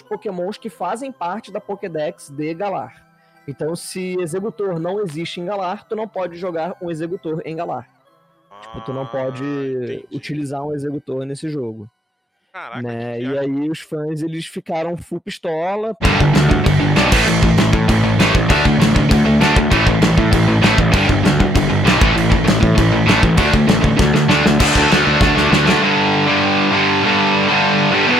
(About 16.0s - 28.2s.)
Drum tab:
CC |x-x-x-xx|x-x-x-x-|x-x-x-x-|x-x-x-x-|
SD |--o---o-|--o---o-|--o---o-|--o---o-|
BD |oo-oo--o|-o-oo--o|oo-oo--o|oo-oo--o|

CC |x-x-x-x-|x-x-x-x-|x-x-----|x-x-----|
SD |--o---o-|--o---o-|--o-oooo|--o-oooo|
BD |oo-oo--o|-o-oo--o|oo-oo---|oo--o---|

CC |--------|--------|
SD |--------|--------|
BD |--------|--------|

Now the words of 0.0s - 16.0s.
Pokémons que fazem parte da Pokédex de Galar. Então, se Executor não existe em Galar, tu não pode jogar um Executor em Galar. Tipo, tu não pode Ah, entendi. utilizar um Executor nesse jogo Caraca, né? E aí os fãs eles ficaram full pistola